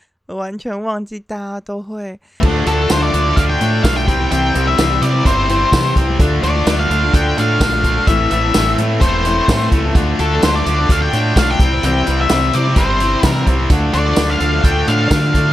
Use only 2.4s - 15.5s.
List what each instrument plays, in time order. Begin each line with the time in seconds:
2.43 fingered electric bass D2, steel-string acoustic guitar D3 A3 D4 F4 A4, kick, crash
2.66 fingered electric bass D2, distorted electric guitar D3 D4, steel-string acoustic guitar A3 F4 A4, lead electric guitar A4, closed hi-hat
2.78 steel-string acoustic guitar D4 F4 A4
2.90 fingered electric bass D2, steel-string acoustic guitar D3 A3 D4 F4 A4, lead electric guitar C5, snare, closed hi-hat, tambourine
3.03 lead electric guitar D5
3.13 fingered electric bass D2, distorted electric guitar D3, steel-string acoustic guitar A3 D4 F4 A4, closed hi-hat
3.26 steel-string acoustic guitar D4 F4 A4
3.36 fingered electric bass D2, distorted electric guitar D3 A3 D4, lead electric guitar F5, kick, closed hi-hat
3.50 lead electric guitar G5
3.60 fingered electric bass A2, distorted electric guitar D3, steel-string acoustic guitar A3 D4 F4 A4, closed hi-hat
3.83 fingered electric bass B1, steel-string acoustic guitar D3 A3 D4 F4 A4, lead electric guitar F5, kick, snare, closed hi-hat, tambourine
3.96 lead electric guitar G5
4.07 fingered electric bass C2, distorted electric guitar C3, steel-string acoustic guitar G3 C4 E4 C5, kick, closed hi-hat
4.19 steel-string acoustic guitar G3 C4 E4 C5
4.31 fingered electric bass C2, steel-string acoustic guitar C3 E3 G3 C4 E4 C5, lead electric guitar G5, closed hi-hat
4.54 fingered electric bass C2, distorted electric guitar C3, steel-string acoustic guitar G3 C4 E4 C5, closed hi-hat
4.66 steel-string acoustic guitar G3 C4 E4 C5, lead electric guitar E5
4.78 fingered electric bass C2, steel-string acoustic guitar C3 E3 G3 C4 E4 C5, snare, closed hi-hat, tambourine
5.01 fingered electric bass C3, distorted electric guitar C3, steel-string acoustic guitar G3 C4 E4 C5, lead electric guitar D5, closed hi-hat
5.13 steel-string acoustic guitar G3 C4 E4 C5
5.25 fingered electric bass G1, distorted electric guitar C3 G3 C4, lead electric guitar C5, kick, closed hi-hat
5.48 distorted electric guitar C3, steel-string acoustic guitar G3 C4 E4 C5, closed hi-hat
5.72 fingered electric bass C3, steel-string acoustic guitar C3 E3 G3 C4 E4 C5, kick, snare, closed hi-hat, tambourine
5.96 fingered electric bass C2, distorted electric guitar C3, steel-string acoustic guitar G3 C4 E4 C5, kick, closed hi-hat
6.07 steel-string acoustic guitar G3 C4 E4 C5
6.19 fingered electric bass D2, steel-string acoustic guitar D3 A3 D4 F4 A4, kick, closed hi-hat
6.43 fingered electric bass D2, distorted electric guitar D3, steel-string acoustic guitar A3 D4 F4 A4, lead electric guitar D5, closed hi-hat
6.54 steel-string acoustic guitar D4 F4 A4
6.66 fingered electric bass D2, steel-string acoustic guitar D3 A3 D4 F4 A4, snare, closed hi-hat, tambourine
6.79 lead electric guitar F5
6.90 fingered electric bass D2, distorted electric guitar D3, steel-string acoustic guitar A3 D4 F4 A4, closed hi-hat
7.01 steel-string acoustic guitar D4 F4 A4
7.13 fingered electric bass D2, distorted electric guitar D3 A3 D4, lead electric guitar G5, kick, closed hi-hat
7.37 fingered electric bass A2, distorted electric guitar D3, steel-string acoustic guitar A3 D4 F4 A4, lead electric guitar F5, closed hi-hat
7.60 fingered electric bass A#1, steel-string acoustic guitar D3 A3 D4 F4 A4, kick, snare, closed hi-hat, tambourine
7.84 distorted electric guitar D3, steel-string acoustic guitar A3 D4 F4 A4, kick, closed hi-hat
7.97 steel-string acoustic guitar D4 F4 A4
8.07 fingered electric bass A1, steel-string acoustic guitar A2 E3 A3 C4 E4 A4, lead electric guitar E5, kick, closed hi-hat
8.31 fingered electric bass A1, distorted electric guitar A2 E3, steel-string acoustic guitar A3 C4 E4 A4, lead electric guitar E5, closed hi-hat
8.44 steel-string acoustic guitar A3 C4 E4 A4
8.54 fingered electric bass A1, steel-string acoustic guitar A2 E3 A3 C4 E4 A4, snare, closed hi-hat, tambourine
8.78 fingered electric bass A2, distorted electric guitar A2 E3, steel-string acoustic guitar A3 C4 E4 A4, closed hi-hat
8.91 steel-string acoustic guitar A3 C4 E4 A4
9.01 fingered electric bass E1, distorted electric guitar A2 E3 A3, lead electric guitar C5, kick, closed hi-hat
9.25 distorted electric guitar A2 E3, steel-string acoustic guitar A3 C4 E4 A4, closed hi-hat
9.48 fingered electric bass A2, steel-string acoustic guitar A2 E3 A3 C4 E4 A4, kick, snare, closed hi-hat, tambourine
9.72 fingered electric bass C#2, distorted electric guitar A2 E3, steel-string acoustic guitar A3 C4 E4 A4, kick, closed hi-hat
9.86 steel-string acoustic guitar A3 C4 E4 A4
9.95 fingered electric bass D2, steel-string acoustic guitar D3 A3 D4 F4 A4, kick, closed hi-hat
10.19 fingered electric bass D2, distorted electric guitar D3, steel-string acoustic guitar A3 D4 F4 A4, lead electric guitar A4, closed hi-hat
10.32 steel-string acoustic guitar D4 F4 A4
10.43 fingered electric bass D2, steel-string acoustic guitar D3 A3 D4 F4 A4, lead electric guitar C5, snare, closed hi-hat, tambourine
10.56 lead electric guitar D5
10.66 fingered electric bass D2, distorted electric guitar D3, steel-string acoustic guitar A3 D4 F4 A4, closed hi-hat
10.79 steel-string acoustic guitar D4 F4 A4
10.89 fingered electric bass D2, distorted electric guitar D3 A3 D4, lead electric guitar F5, kick, closed hi-hat
11.02 lead electric guitar G5
11.13 fingered electric bass A2, distorted electric guitar D3, steel-string acoustic guitar A3 D4 F4 A4, closed hi-hat
11.36 fingered electric bass B1, steel-string acoustic guitar D3 A3 D4 F4 A4, lead electric guitar F5, kick, snare, closed hi-hat, tambourine
11.50 lead electric guitar G5
11.59 fingered electric bass C2, distorted electric guitar C3, steel-string acoustic guitar G3 C4 E4 C5, kick, closed hi-hat
11.73 steel-string acoustic guitar G3 C4 E4 C5
11.83 fingered electric bass C2, steel-string acoustic guitar C3 E3 G3 C4 E4 C5, lead electric guitar G5, closed hi-hat
12.06 fingered electric bass C2, distorted electric guitar C3 C4, steel-string acoustic guitar G3 E4 C5, closed hi-hat
12.20 steel-string acoustic guitar G3 C4 E4 C5, lead electric guitar E5
12.29 fingered electric bass C2, steel-string acoustic guitar C3 E3 G3 C4 E4, snare, closed hi-hat, tambourine
12.34 steel-string acoustic guitar C5
12.53 distorted electric guitar C3, fingered electric bass C3, steel-string acoustic guitar G3 C4 E4, lead electric guitar D5, closed hi-hat
12.57 steel-string acoustic guitar C5
12.67 steel-string acoustic guitar G3 C4 C5
12.76 fingered electric bass G1, distorted electric guitar C3 G3 C4, lead electric guitar C5, kick, closed hi-hat
13.00 distorted electric guitar C3, steel-string acoustic guitar G3 C4 E4 C5, closed hi-hat
13.23 steel-string acoustic guitar C3 E3 G3 C4 E4 C5, fingered electric bass C3, lead electric guitar A#4, kick, snare, closed hi-hat, tambourine
13.47 fingered electric bass C2, distorted electric guitar C3, steel-string acoustic guitar G3 C4 E4 C5, kick, closed hi-hat
13.59 steel-string acoustic guitar G3 C4 E4 C5
13.70 fingered electric bass D2, steel-string acoustic guitar D3 A3 D4 F4 A4, kick, closed hi-hat
13.93 fingered electric bass D2, distorted electric guitar D3, steel-string acoustic guitar A3 D4 F4 A4, lead electric guitar D5, closed hi-hat
14.07 steel-string acoustic guitar D4 F4 A4
14.16 fingered electric bass D2, steel-string acoustic guitar D3 A3 D4 F4 A4, snare, closed hi-hat, tambourine
14.31 lead electric guitar F5
14.40 fingered electric bass D2, distorted electric guitar D3, steel-string acoustic guitar A3 D4 F4 A4, closed hi-hat
14.53 steel-string acoustic guitar D4 F4 A4
14.64 fingered electric bass D2, distorted electric guitar D3 A3 D4, lead electric guitar G5, kick, closed hi-hat
14.88 fingered electric bass A2, distorted electric guitar D3, steel-string acoustic guitar A3 D4 F4 A4, lead electric guitar F5, closed hi-hat
15.11 fingered electric bass D3, steel-string acoustic guitar D3 A3 D4 F4 A4, kick, snare, closed hi-hat, tambourine
15.34 distorted electric guitar D3, steel-string acoustic guitar A3 D4 F4 A4, kick, closed hi-hat
15.46 steel-string acoustic guitar D4 F4 A4